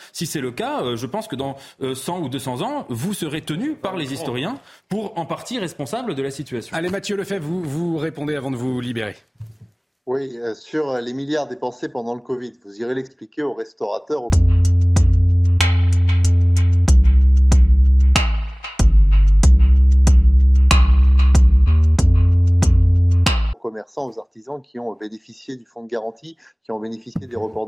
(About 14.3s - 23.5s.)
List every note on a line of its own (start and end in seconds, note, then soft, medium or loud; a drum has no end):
14.32 15.57 F2 loud
14.32 kick medium
14.32 closed hi-hat medium
14.65 closed hi-hat soft
14.96 kick loud
14.96 closed hi-hat soft
15.60 16.23 F2 loud
15.60 finger snap medium
15.60 closed hi-hat soft
15.93 closed hi-hat soft
16.24 16.85 F2 medium
16.24 closed hi-hat medium
16.57 closed hi-hat soft
16.88 18.13 C2 medium
16.88 kick loud
16.88 closed hi-hat medium
17.52 kick loud
17.52 closed hi-hat medium
18.16 finger snap medium
18.16 kick loud
18.16 closed hi-hat medium
18.79 19.40 G1 medium
18.79 kick loud
18.79 closed hi-hat medium
19.43 20.68 C2 loud
19.43 kick loud
19.43 closed hi-hat medium
20.07 kick loud
20.07 closed hi-hat medium
20.71 21.64 C2 loud
20.71 finger snap medium
20.71 kick loud
20.71 closed hi-hat medium
21.35 kick loud
21.35 closed hi-hat medium
21.67 21.95 D#2 medium
21.99 23.23 F2 loud
21.99 kick loud
21.99 closed hi-hat medium
22.62 kick loud
22.62 closed hi-hat medium
23.26 finger snap medium
23.26 kick loud
23.26 closed hi-hat medium